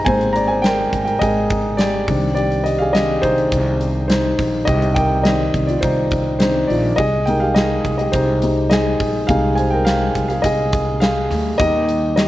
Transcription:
Already playing: grand piano D#4 G4 G#4 A#4 C5 D#5 F5 G5 A#5
0.05 upright bass G#1, grand piano G#3 A#3 C4 C5 G#5, kick, closed hi-hat
0.21 closed hi-hat
0.33 grand piano D5 A#5, closed hi-hat
0.47 grand piano C5 G#5
0.62 grand piano A#4 G5, snare, closed hi-hat
0.93 upright bass G#1, kick, closed hi-hat
1.05 grand piano A#4 G5, closed hi-hat
1.19 upright bass G#1, grand piano G#4 D#5, kick, closed hi-hat
1.50 kick, closed hi-hat
1.77 grand piano G4 D5, snare, closed hi-hat
2.08 upright bass C2, grand piano D#3 C4 D4, kick, open hi-hat
2.35 grand piano G4 D5, closed hi-hat
2.52 closed hi-hat
2.64 grand piano G4 D#5, closed hi-hat
2.78 grand piano G#4 F5
2.93 grand piano D#3 C4 D4 G4 D#5, snare, closed hi-hat
3.22 upright bass C2, grand piano D#4 C5, kick, closed hi-hat
3.38 closed hi-hat
3.52 upright bass C2, kick, closed hi-hat
3.81 closed hi-hat
4.08 grand piano D#4 C5, snare, closed hi-hat
4.39 upright bass A#1, kick, snare, open hi-hat
4.65 upright bass C2, grand piano G4 D#5, kick, closed hi-hat
4.82 closed hi-hat
4.94 grand piano A#4 G5, kick, closed hi-hat
5.23 grand piano D#3 C4 G4 D5 D#5, snare, closed hi-hat
5.54 upright bass C2, kick, closed hi-hat
5.67 grand piano F4 D5, closed hi-hat
5.81 upright bass C2, grand piano D#4 C5, kick, closed hi-hat
6.11 kick, closed hi-hat
6.39 grand piano D#3 C4 D4 D#4 C5, snare, closed hi-hat
6.67 upright bass A#1, grand piano F4 D5, open hi-hat
6.96 upright bass C2, grand piano G#4 D#5, kick, closed hi-hat
7.26 grand piano G#3 D#4 G4 A#4 G5, closed hi-hat
7.40 grand piano G#4 F5
7.54 grand piano G#4 D#5, snare, closed hi-hat
7.85 upright bass C2, kick, closed hi-hat
7.98 grand piano G4 D#5, closed hi-hat
8.12 upright bass C2, grand piano D#4 C5, kick, closed hi-hat
8.42 grand piano G3 G#3 D#4, closed hi-hat
8.70 grand piano G#4 D#5, snare, closed hi-hat
9.00 upright bass A#1, kick, open hi-hat
9.27 upright bass C2, grand piano G3 G#3 D#4 G#4 F5, kick, closed hi-hat
9.55 grand piano C5 G#5, closed hi-hat
9.70 grand piano A#4 G5
9.85 grand piano G#4 F5, snare, closed hi-hat
10.15 upright bass C2, kick, closed hi-hat
10.28 grand piano G#4 F5, closed hi-hat
10.42 upright bass C2, grand piano G#4 D#5, kick, closed hi-hat
10.73 kick, closed hi-hat
11.00 grand piano G#4 F5, snare, closed hi-hat
11.30 upright bass D2, snare, open hi-hat
11.58 upright bass D#2, grand piano G3 A#3 D#4 G4 D#5, kick, closed hi-hat
11.89 closed hi-hat
12.16 grand piano G4 D#5, snare, closed hi-hat

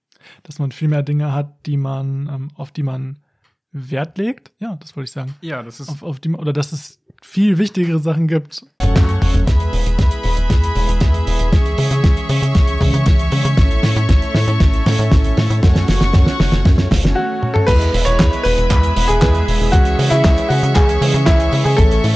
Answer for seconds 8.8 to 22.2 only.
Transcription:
Already playing: grand piano C#4, string section A4 C#5 F#5 C#6
8.83 analog synth bass F#1, analog polysynth F#3 A3 C#4 A4, closed hi-hat, mid tom
8.96 analog synth bass F#2, kick, snare, clap, closed hi-hat, mid tom
9.09 closed hi-hat
9.22 analog synth bass F#1, mid tom, open hi-hat
9.34 analog synth bass F#1, closed hi-hat, mid tom
9.47 analog synth bass E2, string section G#4 B4 E5 B5, kick, snare, closed hi-hat
9.60 closed hi-hat
9.73 analog synth bass E1, open hi-hat
9.86 analog synth bass E1, closed hi-hat
9.99 analog synth bass E2, kick, snare, closed hi-hat
10.11 closed hi-hat
10.23 analog synth bass E1, open hi-hat
10.37 analog synth bass E1, closed hi-hat
10.50 analog synth bass E2, kick, snare, closed hi-hat
10.64 closed hi-hat
10.75 analog synth bass E1, analog polysynth G#3 B3 E4 B4, open hi-hat
10.88 analog synth bass E1, closed hi-hat
11.00 analog synth bass E2, kick, snare, closed hi-hat
11.14 closed hi-hat
11.27 analog synth bass E1, open hi-hat
11.39 analog synth bass E1, closed hi-hat
11.53 analog synth bass C#2, analog polysynth G#3, string section C#5 C#6, kick, snare, closed hi-hat
11.66 closed hi-hat
11.78 analog synth bass C#3, open hi-hat
11.91 analog synth bass C#3, closed hi-hat
12.04 analog synth bass C#2, kick, snare, closed hi-hat
12.17 closed hi-hat
12.29 analog synth bass C#3, open hi-hat
12.42 analog synth bass C#3, closed hi-hat
12.55 analog synth bass C#2, kick, snare, closed hi-hat
12.68 closed hi-hat
12.81 analog synth bass C#3, analog polysynth E3 G#3 C#4 G#4, kick, open hi-hat
12.94 analog synth bass C#3, closed hi-hat
13.06 analog synth bass C#2, kick, snare, closed hi-hat
13.19 closed hi-hat
13.32 analog synth bass C#3, open hi-hat
13.45 analog synth bass C#3, closed hi-hat
13.57 analog synth bass A1, analog polysynth A3 C#4 E4 C#5, string section A4, kick, snare, closed hi-hat
13.71 closed hi-hat
13.83 analog synth bass A2, snare, open hi-hat
13.96 analog synth bass A2, closed hi-hat
14.09 analog synth bass A1, kick, snare, closed hi-hat
14.22 closed hi-hat
14.35 analog synth bass A2, snare, open hi-hat
14.48 analog synth bass A2, closed hi-hat
14.60 analog synth bass A1, kick, snare, closed hi-hat
14.73 closed hi-hat
14.86 analog synth bass A2, analog polysynth A3 C#4 E4 C#5, snare, open hi-hat
14.99 analog synth bass A2, closed hi-hat
15.11 analog synth bass A1, kick, snare, closed hi-hat
15.24 closed hi-hat
15.37 analog synth bass A2, snare, open hi-hat
15.50 analog synth bass A2, closed hi-hat
15.63 analog synth bass F#2, analog polysynth A3 C#4 F#4 C#5, string section F#5 C#6, kick, snare, closed hi-hat
15.76 snare, closed hi-hat
15.88 analog synth bass F#1, snare, open hi-hat
16.01 analog synth bass F#1, snare, closed hi-hat
16.13 analog synth bass F#2, kick, snare, closed hi-hat
16.26 snare, closed hi-hat
16.40 analog synth bass F#1, snare, open hi-hat
16.52 analog synth bass F#1, snare, closed hi-hat
16.65 analog synth bass F#2, kick, snare, closed hi-hat
16.78 snare, closed hi-hat
16.91 analog synth bass F#1, kick, snare, open hi-hat
17.03 analog synth bass F#1, analog polysynth A3 C#4 F#4 C#5, snare, closed hi-hat
17.15 grand piano F#4
17.43 high tom
17.54 grand piano A4, mid tom
17.67 analog synth bass E2, analog polysynth G#3 B3 E4 B4, string section G#4 B4 E5 B5, grand piano B4, kick, closed hi-hat, crash, cabasa
17.81 closed hi-hat, cabasa
17.94 analog synth bass E1, open hi-hat
18.05 analog synth bass E1, grand piano C#5, closed hi-hat, cabasa
18.19 analog synth bass E2, kick, snare, clap, closed hi-hat, cabasa
18.32 closed hi-hat, cabasa
18.43 analog synth bass E1, grand piano B4, open hi-hat
18.58 analog synth bass E1, closed hi-hat, cabasa
18.70 analog synth bass E2, kick, clap, closed hi-hat, cabasa
18.83 closed hi-hat, cabasa
18.96 analog synth bass E1, analog polysynth G#3 B3 E4 B4, open hi-hat
19.08 analog synth bass E1, grand piano G#4, closed hi-hat, cabasa
19.22 analog synth bass E2, kick, snare, clap, closed hi-hat, cabasa
19.35 closed hi-hat, cabasa
19.48 analog synth bass E1, open hi-hat
19.59 analog synth bass E1, cabasa
19.72 analog synth bass C#2, analog polysynth E3 G#3 C#4 G#4, grand piano F#4, string section C#5 C#6, kick, closed hi-hat, cabasa
19.85 closed hi-hat, cabasa
19.99 analog synth bass C#3, open hi-hat
20.10 analog synth bass C#3, grand piano E4, closed hi-hat, cabasa
20.24 analog synth bass C#2, kick, snare, clap, closed hi-hat, cabasa
20.37 closed hi-hat, cabasa
20.49 analog synth bass C#3, grand piano F#4, open hi-hat
20.63 analog synth bass C#3, closed hi-hat, cabasa
20.74 analog synth bass C#2, grand piano G#4, kick, clap, closed hi-hat, cabasa
20.89 closed hi-hat, cabasa
21.01 analog synth bass C#3, analog polysynth E3 G#3 C#4 G#4, open hi-hat
21.14 analog synth bass C#3, closed hi-hat, cabasa
21.25 analog synth bass C#2, grand piano E4, kick, snare, clap, closed hi-hat, cabasa
21.40 closed hi-hat, cabasa
21.53 analog synth bass C#3, open hi-hat
21.64 analog synth bass C#3, grand piano G#4, cabasa
21.77 analog synth bass A1, analog polysynth E3 A3 C#4 A4, string section A3, grand piano A4, kick, closed hi-hat, cabasa
21.91 closed hi-hat, cabasa
22.04 analog synth bass A2, open hi-hat

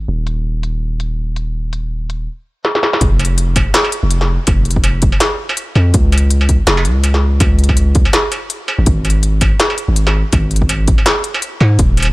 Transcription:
0.08 808-style bass D#1
0.27 closed hi-hat
0.63 closed hi-hat
1.00 closed hi-hat
1.36 closed hi-hat
1.73 closed hi-hat
2.10 closed hi-hat
2.65 snare
2.75 snare
2.83 snare
2.93 snare
3.01 808-style bass F1, kick, closed hi-hat
3.20 closed hi-hat, struck metal
3.25 closed hi-hat
3.38 closed hi-hat
3.56 kick, closed hi-hat, struck metal
3.74 snare, closed hi-hat
3.85 struck metal
3.92 closed hi-hat
4.03 808-style bass F1
4.11 closed hi-hat
4.21 snare
4.47 808-style bass F1, kick, closed hi-hat, struck metal
4.65 closed hi-hat
4.71 closed hi-hat
4.76 kick
4.84 closed hi-hat, struck metal
5.02 kick, closed hi-hat
5.12 struck metal
5.20 snare, closed hi-hat
5.49 struck metal
5.57 closed hi-hat
5.75 808-style bass F2, struck metal
5.94 808-style bass C#2, kick, closed hi-hat
6.12 closed hi-hat, struck metal
6.18 closed hi-hat
6.31 closed hi-hat
6.41 struck metal
6.49 kick, closed hi-hat
6.67 808-style bass F1, snare, closed hi-hat
6.77 struck metal
6.85 808-style bass C#2, closed hi-hat
7.04 closed hi-hat, struck metal
7.14 snare
7.40 808-style bass C#2, kick, closed hi-hat, struck metal
7.59 closed hi-hat
7.64 closed hi-hat
7.69 kick, struck metal
7.77 closed hi-hat
7.95 kick, closed hi-hat
8.05 struck metal
8.13 snare, closed hi-hat
8.32 closed hi-hat, struck metal
8.50 closed hi-hat
8.68 struck metal
8.79 808-style bass G#1
8.86 808-style bass G#1, kick, closed hi-hat
9.05 closed hi-hat, struck metal
9.10 closed hi-hat
9.23 closed hi-hat
9.41 kick, closed hi-hat, struck metal
9.60 snare, closed hi-hat
9.70 struck metal
9.78 closed hi-hat
9.88 808-style bass G#1
9.96 closed hi-hat
10.07 snare, struck metal
10.33 808-style bass G#1, kick, closed hi-hat, struck metal
10.51 closed hi-hat
10.56 closed hi-hat
10.62 kick
10.69 closed hi-hat, struck metal
10.88 kick, closed hi-hat
10.98 struck metal
11.06 snare, closed hi-hat
11.24 closed hi-hat
11.34 struck metal
11.42 closed hi-hat
11.61 808-style bass G#2, struck metal
11.79 808-style bass D#1, kick, closed hi-hat
11.97 closed hi-hat, struck metal
12.00 closed hi-hat, struck metal
12.03 struck metal
12.05 struck metal

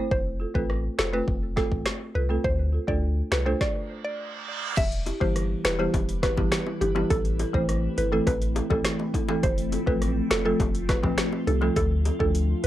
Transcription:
0.11 sub bass F1, synth pluck C5, kick
0.40 marimba F4 A4
0.54 sub bass A1, marimba A3 C4 F4 A4, synth pluck B4, kick
0.70 cross-stick
0.98 sub bass F1, marimba F4 C5, synth pluck A4, finger snap, snare
1.13 marimba A3 C4 F4 B4, synth pluck B4
1.28 sub bass F1, kick
1.56 marimba A3 C4 F4 A4, synth pluck A4, kick, snare
1.72 sub bass A1, kick
1.86 finger snap, snare
2.15 sub bass C2, marimba F4 A4, synth pluck B4
2.29 marimba A3 C4 F4 A4
2.44 sub bass D2, synth pluck C5, kick
2.73 marimba F4 A4
2.87 sub bass D2, marimba A3 D4 F4 A4, synth pluck D5, kick
3.31 sub bass C2, marimba F4 A4, synth pluck B4, finger snap, snare
3.46 marimba A3 D4 F4 A4, synth pluck C5
3.61 synth pluck D5, kick, snare, reverse cymbal
4.05 synth pluck D5
4.77 sub bass E1, ambient pad E3 E4 G4 B4, synth pluck E5, kick, closed hi-hat, crash, high bongo
4.92 closed hi-hat
5.06 marimba E4 G4, closed hi-hat, high bongo
5.20 sub bass G1, marimba E3 G3 B3 E4 G4, synth pluck C5, kick
5.36 cross-stick, closed hi-hat
5.64 sub bass E1, marimba E4 G4, synth pluck B4, finger snap, snare, closed hi-hat
5.79 marimba E3 G3 B3 E4 G4, synth pluck C5
5.94 sub bass E1, kick, closed hi-hat, high bongo
6.09 closed hi-hat
6.22 marimba E4 G4, synth pluck B4, kick, snare, closed hi-hat, high bongo
6.37 sub bass G1, marimba E3 G3 B3 E4 G4, kick, high bongo
6.52 finger snap, snare, closed hi-hat
6.66 high bongo
6.81 sub bass G1, marimba E4 G4, synth pluck G4, closed hi-hat, low bongo
6.95 marimba E3 G3 B3 E4 G4, high bongo
7.10 sub bass A1, ambient pad A3 C4, synth pluck A4, kick, closed hi-hat, high bongo
7.25 closed hi-hat
7.39 marimba E4 A4, closed hi-hat, high bongo
7.53 sub bass A1, marimba E3 A3 C4 E4 C5, synth pluck C5, kick
7.69 cross-stick, closed hi-hat
7.97 sub bass G1, marimba E4 A4, synth pluck B4, closed hi-hat
8.12 marimba E3 A3 C4 E4 A4, synth pluck A4
8.27 sub bass A1, synth pluck B4, kick, closed hi-hat, high bongo
8.42 closed hi-hat
8.55 marimba E4 A4, closed hi-hat, high bongo
8.70 sub bass A1, marimba E3 A3 C4 E4 A4, synth pluck A4, kick, high bongo
8.85 finger snap, snare, closed hi-hat
8.99 high bongo
9.14 marimba E4 A4, kick, closed hi-hat, low bongo
9.28 marimba E3 A3 C4 E4 A4, high bongo
9.43 sub bass F1, ambient pad F4, synth pluck C5, kick, closed hi-hat, high bongo
9.58 closed hi-hat
9.72 marimba F4 A4, closed hi-hat, high bongo
9.87 sub bass A1, marimba F3 A3 C4 F4 A4, synth pluck B4, kick
10.02 cross-stick, closed hi-hat
10.30 sub bass F1, marimba F4 A4, synth pluck A4, finger snap, snare, closed hi-hat
10.45 marimba F3 A3 C4 F4 A4, synth pluck A4
10.60 sub bass F1, kick, closed hi-hat, high bongo
10.75 closed hi-hat
10.88 marimba F4 A4, synth pluck B4, kick, snare, closed hi-hat, high bongo
11.03 sub bass A1, marimba F3 A3 C4 F4 B4, kick, high bongo
11.18 finger snap, snare, closed hi-hat
11.32 high bongo
11.47 sub bass C2, marimba F4 G4, synth pluck A4, closed hi-hat, low bongo
11.61 marimba F3 A3 C4 F4 A4, high bongo
11.76 sub bass D2, ambient pad D3 D4 A4, synth pluck A4, kick, closed hi-hat, high bongo
12.05 marimba F4 A4, closed hi-hat, high bongo
12.19 sub bass D2, marimba F3 A3 D4 F4 A4, synth pluck A4, kick
12.35 closed hi-hat
12.63 marimba F4

